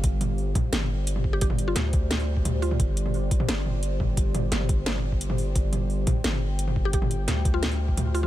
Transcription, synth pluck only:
X:1
M:4/4
L:1/16
Q:1/4=174
K:Cdor
V:1 name="Synth pluck"
z12 z3 G | G z2 F2 z8 z F2- | F2 z12 z2 | z16 |
z12 z3 G | G z6 F2 z4 z F F |]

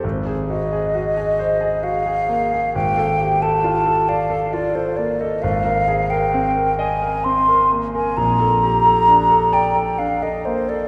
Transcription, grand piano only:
X:1
M:3/4
L:1/16
Q:1/4=66
K:Ablyd
V:1 name="Grand piano"
A,,, A _G A G A c A G A B, A | A,,, =A G A F A d A F A B, A | A,,, B A B C B e B C B B, B | B,,, =A G A D A d A D A B, A |]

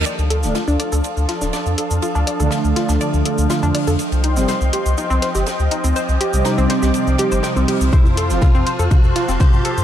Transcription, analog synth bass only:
X:1
M:4/4
L:1/16
Q:1/4=122
K:Dphr
V:1 name="Analog synth bass" clef=bass
z D,,2 D,,, z D,, z D,, z D,, z D,,, z F,, z F,, | z D,, z D,, z D,, z D,, z D,, z D,, z F,, z F,, | z C,,2 G,,, z C,, z C,, z C,, z G,,, z D,, z D,, | z C,, z C,, z C,, z C,, z C,, z G,,, z C,, z C,, |
z F,,2 F,,, z F,, z F,, z F,, z F,,, z G,, z G,, |]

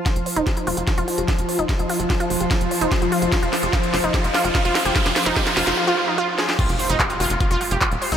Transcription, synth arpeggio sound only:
X:1
M:4/4
L:1/16
Q:1/4=147
K:Cphr
V:1 name="Synth arpeggio sound"
F z c E G F F F F F F G F z c E | G F F F F F F G F z c E G F F F | F F F G F z c E G F F F F F F G | F z c E G F F F F F F E F z A G |
F z c E G F F F F F F G F z c E |]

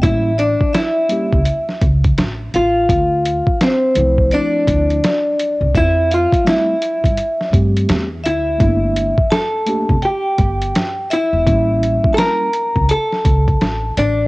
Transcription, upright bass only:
X:1
M:4/4
L:1/16
Q:"Swing 16ths" 1/4=84
K:Aphr
V:1 name="Upright bass" clef=bass
A,,,3 z4 ^C,, z2 C,,2 A,,,2 A,,,2 | D,,3 z3 C,,2 z2 D,,2 z3 C,, | F,,3 z4 G,, z2 G,,2 E,,2 D,,2 | G,,,3 z4 F,,, z2 G,,,2 z3 E,,, |
A,,,3 z4 ^C,, z2 C,,2 A,,,2 A,,,2 |]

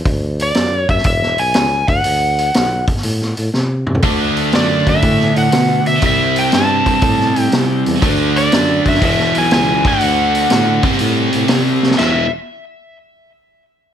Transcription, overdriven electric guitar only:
X:1
M:4/4
L:1/8
Q:"Swing" 1/4=121
K:Dlyd
V:1 name="Overdriven electric guitar" clef=bass
z8 | z8 | [D,A,D]8 | [=C,=G,=C]8 |
[D,A,D]4 [E,,B,,E,]3 [D,A,D]- | [D,A,D]3 [=C,=G,=C]4- [C,G,C] | [E,,B,,E,] z6 z |]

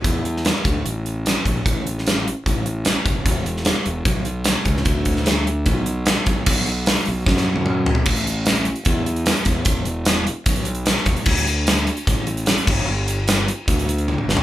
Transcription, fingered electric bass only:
X:1
M:4/4
L:1/16
Q:1/4=150
K:A
V:1 name="Fingered electric bass" clef=bass
E,,6 D,,2 A,,,6 ^A,,,2 | A,,,8 A,,,6 F,,,2 | E,,,6 E,,,2 B,,,6 C,,2 | D,,8 B,,,6 B,,,2 |
B,,,6 B,,,2 F,,8 | A,,,8 E,,6 E,,2 | E,,,8 B,,,6 E,,, z | D,,8 A,,,6 =G,,,2 |
=G,,,8 D,,6 G,,, z |]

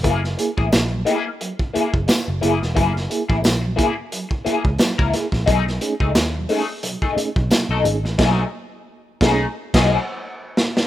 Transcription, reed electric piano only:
X:1
M:4/4
L:1/16
Q:"Swing 16ths" 1/4=88
K:F#mix
V:1 name="Reed electric piano"
F, z [A,EG] [EG] [EG] F, [A,EG] z F, z [A,EG] [EG] z2 [A,EG] z | F, z [A,EG] [EG] [EG] F, [A,EG] z F, z [A,EG] [EG] F, z [A,EG] [EG] | [B,,F,] z [=A,CDG] [DG] [DG] [B,,F,] [A,CDG] z [B,,F,] z [A,CDG] z [B,,F,] z [A,CDG] [DG] | [B,,F,]2 z4 [=A,CDG]2 z [B,,F,]2 z4 z |]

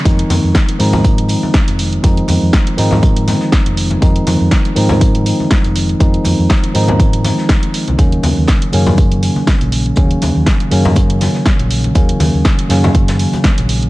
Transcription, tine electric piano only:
X:1
M:4/4
L:1/8
Q:"Swing 16ths" 1/4=121
K:Fphr
V:1 name="Tine electric piano" clef=bass
[E,F,A,CE]3 [E,F,A,CE]4- [E,F,A,CE] | [E,F,A,CE]3 [E,F,A,CE]4- [E,F,A,CE] | [E,F,A,CE]3 [E,F,A,CE]4- [E,F,A,CE] | [E,F,A,CE]3 [E,F,A,CE]4- [E,F,A,CE] |
[D,E,G,B,D]3 [D,E,G,B,D]4- [D,E,G,B,D] | [D,E,G,B,D]3 [D,E,G,B,D]4- [D,E,G,B,D] | [D,E,G,B,D]3 [D,E,G,B,D]4- [D,E,G,B,D] |]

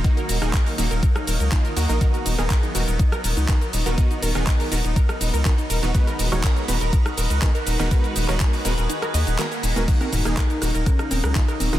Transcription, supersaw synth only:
X:1
M:4/4
L:1/16
Q:1/4=122
K:Abdor
V:1 name="Supersaw synth"
[E,B,EG]3 [E,B,EA]3 [E,B,EG] z4 z [E,B,EF]2 [B,EG] [B,EB] | [E,CEG]3 [E,CEA]3 [E,CEG] z4 z [E,CEG] z2 [E,CEG] | [E,CEG]3 [E,CEA]3 [E,CEG] z4 z [E,CEG] z2 [E,CEG] | [E,A,CEGc]3 [E,A,CEGd]3 [E,A,CEGc] z4 z [E,A,CEGB] z2 [E,A,CEGB] |
[A,CEGc]3 [E,A,CEGd]3 [E,A,CEGc] z4 z [E,A,CEGB] z2 [A,CEGB] | [E,B,EG]3 [E,B,EA]3 [E,B,EG] z4 z [E,B,EF] z2 [E,B,EF] |]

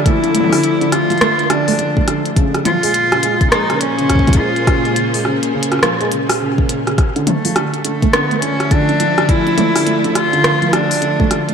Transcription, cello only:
X:1
M:4/4
L:1/8
Q:"Swing 16ths" 1/4=104
K:Bblyd
V:1 name="Cello"
E3 F2 D2 z | z F3 _E _D2 F- | F2 z6 | z A,2 A, =B, ^C D2 |
E3 F2 D2 z |]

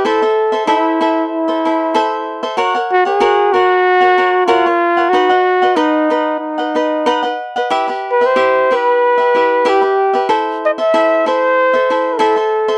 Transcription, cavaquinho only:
X:1
M:4/4
L:1/16
Q:1/4=94
K:Ador
V:1 name="Cavaquinho"
[EAce] [Ace]2 [Ace] [EAce]2 [EAce]3 [Ace] [EAce]2 [EAce]3 [Ace] | [F^A^cf] [Acf]2 [Acf] [FAcf]2 [FAcf]3 [Acf] [FAcf]2 [FAcf] [Ac]2 [Acf] | [^DB^df] [Bdf]2 [Bdf] [DBdf]2 [DBdf]3 [Bdf] [DBdf]2 [DBdf] [Bdf]2 [Bdf] | [EGBe] [GBe]2 [GBe] [EGe]2 [EGBe]3 [GBe] [EGBe]2 [EGBe] [GBe]2 [GBe] |
[EAce]3 [Ace] [EAce]2 [EAce]3 [Ace] [EAce]2 [EAce] [Ace]2 [Ace] |]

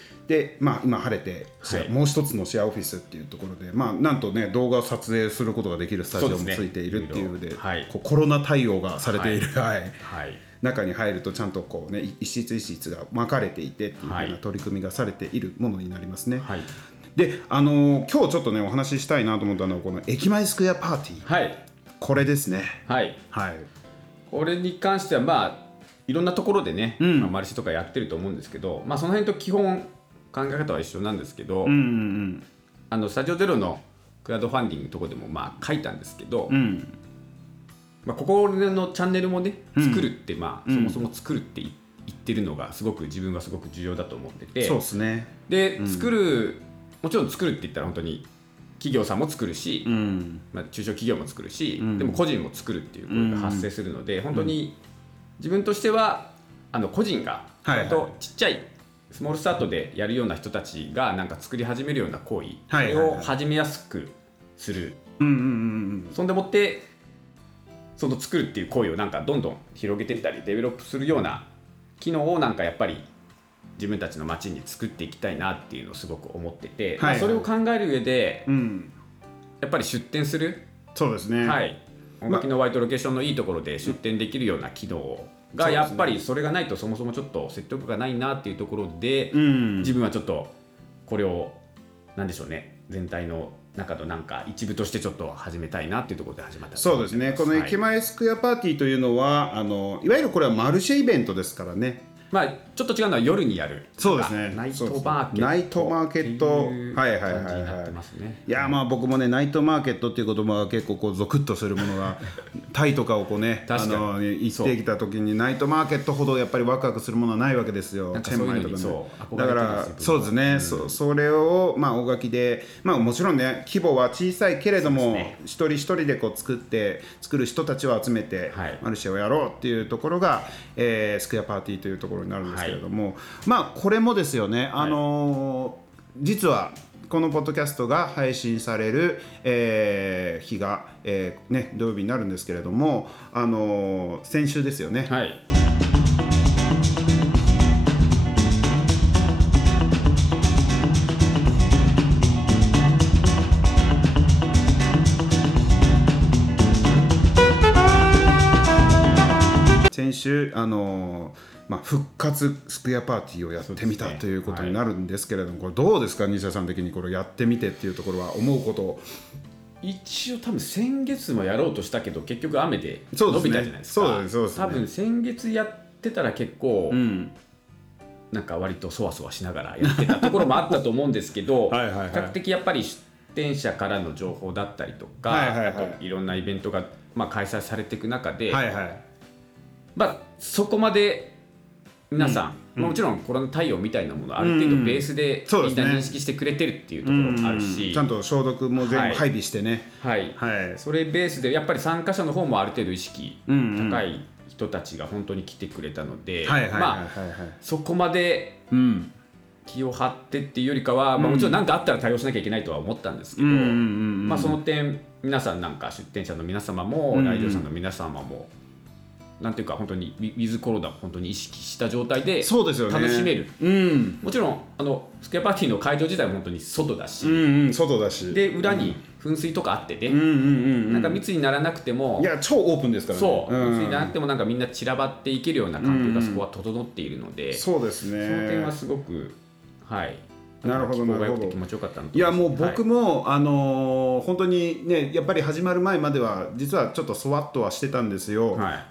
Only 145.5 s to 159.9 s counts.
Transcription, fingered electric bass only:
X:1
M:4/4
L:1/16
Q:1/4=117
K:Edor
V:1 name="Fingered electric bass" clef=bass
E,,3 E,,2 z E,,2 z E,2 z E,3 B,,, | E,,2 z E,,3 A,,3 E,2 E,,3 E,, z | E,,3 E,,2 z E,,2 z E,2 z E,3 B,,, | E,,2 z E,,3 A,,3 E,2 E,,3 E,, z |
E,,3 E,,2 z E,,2 z E,2 z E,3 B,,, | E,,2 z E,,3 A,,3 E,2 E,,3 E,, z | E,,2 E, E,, z B,,, z B,,, E,,4- E,, E,, D,,2 |]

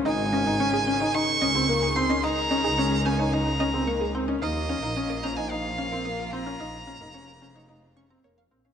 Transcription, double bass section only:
X:1
M:4/4
L:1/16
Q:1/4=110
K:Bbm
V:1 name="Double bass section" clef=bass
A,,,6 z4 D,,6 | z3 D,,12- D,, | E,,3 B,,,12- B,,, | B,,,3 F,,,8- F,,, F,,, z B,,, z |]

